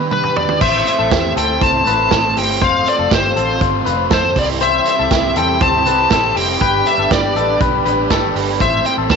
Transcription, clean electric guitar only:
0.11 0.58 B4 medium
0.61 0.97 C5 medium
0.99 1.11 A4 medium
1.12 1.37 G4 medium
1.37 1.61 A4 medium
1.61 1.86 C5 medium
1.87 2.12 B4 medium
2.12 2.36 A4 medium
2.37 2.62 G4 medium
2.62 2.97 C5 loud
2.99 3.11 A4 medium
3.11 3.36 G4 medium
3.36 3.61 A4 medium
3.61 3.85 C5 medium
3.86 4.10 B4 medium
4.11 4.36 A4 medium
4.36 4.61 G4 medium
4.61 4.96 C5 loud
4.99 5.11 A4 medium
5.11 5.36 G4 medium
5.37 5.61 A4 medium
5.61 5.86 C5 medium
5.86 6.11 B4 medium
6.12 6.36 A4 medium
6.36 6.61 G4 medium
6.61 6.96 B4 loud
6.99 7.11 A4 medium
7.11 7.36 G4 medium
7.36 7.60 A4 medium
7.61 7.84 B4 medium
7.85 8.10 B4 medium
8.11 8.36 A4 medium
8.36 8.60 G4 medium
8.61 8.96 C5 medium
8.98 9.10 A4 medium
9.10 9.16 G4 medium

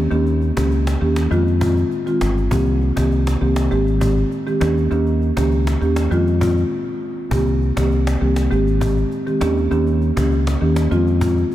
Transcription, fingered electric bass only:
0.11 0.50 D#2 loud
0.57 0.95 C#2 medium
1.01 1.27 D#2 medium
1.31 1.82 F2 loud
2.21 2.47 G1 medium
2.51 2.90 C2 loud
2.97 3.35 C2 medium
3.41 3.67 C2 medium
3.71 4.22 G#1 loud
4.61 4.87 D#2 loud
4.91 5.30 D#2 loud
5.37 5.75 C#2 medium
5.81 6.07 D#2 medium
6.11 6.62 F2 loud
7.31 7.70 C2 medium
7.77 8.15 C2 medium
8.21 8.47 C2 medium
8.51 9.03 G#1 loud
9.41 9.67 D#2 loud
9.71 10.10 D#2 loud
10.17 10.55 C#2 medium
10.61 10.87 D#2 medium
10.91 11.43 F2 loud

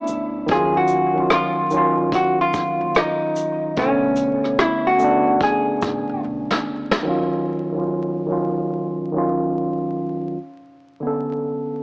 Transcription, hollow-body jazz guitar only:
0.00 0.53 E4 medium
0.51 0.76 G#4 loud
0.77 1.28 F#4 medium
1.33 2.15 F4 loud
2.15 2.41 F#4 loud
2.41 2.98 F4 loud
2.97 3.78 D#4 medium
3.79 4.61 C#4 medium
4.61 4.87 E4 medium
4.87 5.43 F#4 medium
5.43 6.21 G#4 medium

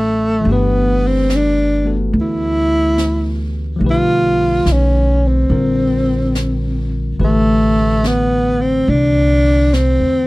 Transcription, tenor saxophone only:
0.00 0.53 A3 medium
0.52 1.09 B3 medium
1.07 1.37 C4 medium
1.36 1.98 D4 medium
2.21 3.53 E4 loud
3.91 4.74 F4 loud
4.73 5.29 C#4 medium
5.28 6.94 C4 medium
7.24 8.08 A3 medium
8.07 8.63 B3 medium
8.61 8.91 C4 medium
8.90 9.75 D4 loud
9.74 10.27 C4 medium

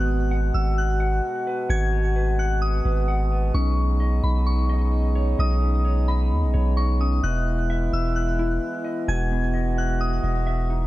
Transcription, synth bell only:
0.00 0.50 F#6 medium
0.54 0.76 E6 medium
0.78 1.66 F#6 medium
1.70 2.35 G#6 loud
2.39 2.61 F#6 medium
2.62 3.50 D#6 medium
3.54 4.20 C#6 medium
4.24 4.45 B5 medium
4.46 5.35 C#6 medium
5.40 6.05 D#6 loud
6.08 6.73 B5 medium
6.77 6.99 C#6 medium
7.01 7.22 D#6 medium
7.24 7.89 F#6 loud
7.93 8.15 E6 medium
8.16 9.04 F#6 medium
9.08 9.74 G#6 medium
9.78 10.00 F#6 medium
10.01 10.87 D#6 medium

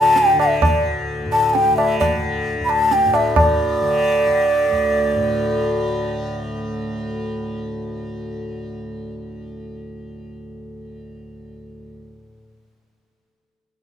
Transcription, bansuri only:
0.00 0.19 A5 loud
0.18 0.40 G5 loud
0.41 0.62 E5 medium
0.65 0.85 D5 medium
1.32 1.49 A5 loud
1.49 1.55 A5 medium
1.54 1.76 G5 loud
1.77 1.99 E5 loud
2.00 2.22 D5 medium
2.65 2.71 B5 medium
2.70 2.94 A5 loud
2.93 3.16 G5 loud
3.15 3.38 E5 medium
3.38 6.39 D5 loud

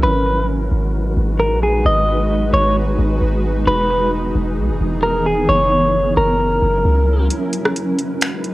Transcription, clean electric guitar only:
0.03 0.46 B4 medium
1.40 1.61 A#4 medium
1.63 1.84 G#4 medium
1.86 2.50 D#5 loud
2.54 2.75 C#5 medium
3.67 4.10 B4 loud
5.03 5.25 A#4 medium
5.26 5.48 G#4 medium
5.49 6.13 C#5 loud
6.17 7.27 A#4 medium

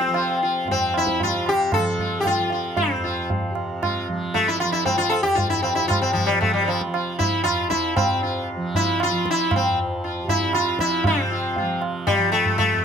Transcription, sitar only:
0.00 0.38 C4 medium
0.15 0.40 F4 soft
0.43 0.67 F4 soft
0.71 0.97 C4 medium
0.97 1.23 E4 medium
1.23 1.49 F4 medium
1.49 1.73 G4 medium
1.74 2.20 A4 medium
2.00 2.24 F4 soft
2.20 2.26 G4 medium
2.27 2.51 F4 medium
2.52 2.76 F4 soft
2.77 3.52 C4 medium
3.04 3.28 F4 soft
3.82 4.07 F4 soft
4.34 4.48 A3 medium
4.48 4.60 E4 medium
4.60 4.72 F4 medium
4.72 4.85 E4 medium
4.85 4.97 C4 medium
4.98 5.12 F4 medium
5.09 5.23 A4 medium
5.23 5.38 G4 medium
5.35 5.49 F4 medium
5.50 5.62 E4 medium
5.63 5.75 C4 medium
5.75 5.87 E4 medium
5.88 6.01 F4 medium
6.02 6.13 C4 medium
6.13 6.28 F3 medium
6.26 6.40 G3 medium
6.41 6.53 A3 medium
6.54 6.63 G3 medium
6.64 6.80 F3 medium
6.64 6.68 G3 soft
6.94 7.18 F4 soft
7.19 7.43 E4 medium
7.44 7.69 F4 medium
7.70 7.96 E4 medium
7.96 8.21 C4 medium
8.23 8.47 F4 soft
8.76 9.02 E4 medium
9.03 9.28 F4 medium
9.31 9.55 E4 medium
9.56 9.78 C4 medium
10.04 10.28 F4 soft
10.29 10.54 E4 medium
10.54 10.80 F4 medium
10.80 11.06 E4 medium
11.06 11.79 C4 medium
11.06 11.30 F4 soft
11.32 11.55 F4 soft
11.58 11.81 F4 soft
12.07 12.31 G3 medium
12.32 12.57 A3 medium
12.58 12.82 A3 medium

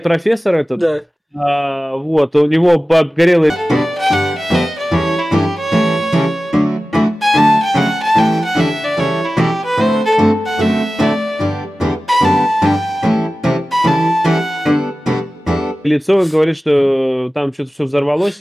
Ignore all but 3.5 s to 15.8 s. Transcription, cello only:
3.70 3.78 B2 medium
4.11 4.19 G2 medium
4.51 4.59 F2 medium
4.91 4.99 E2 medium
5.31 5.39 G2 loud
5.72 5.80 A2 medium
5.99 6.04 A2 soft
6.12 6.20 C#3 loud
6.53 6.61 D3 medium
6.93 7.01 E3 medium
7.34 7.42 D3 medium
7.75 7.83 C#3 loud
8.15 8.23 A2 loud
8.55 8.63 D3 medium
8.82 8.88 D3 soft
8.96 9.04 C#3 medium
9.37 9.45 B2 loud
9.78 9.86 A2 loud
10.18 10.26 G2 medium
10.58 10.66 F#2 medium
10.99 11.07 A2 loud
11.40 11.48 G2 medium
11.81 11.89 E2 medium
12.22 12.30 F#2 medium
12.62 12.70 G2 loud
13.03 13.11 A2 medium
13.44 13.52 C3 medium
13.84 13.92 C#3 medium
14.25 14.33 E3 medium
14.66 14.74 D3 loud
15.06 15.14 B2 medium
15.47 15.55 E2 medium

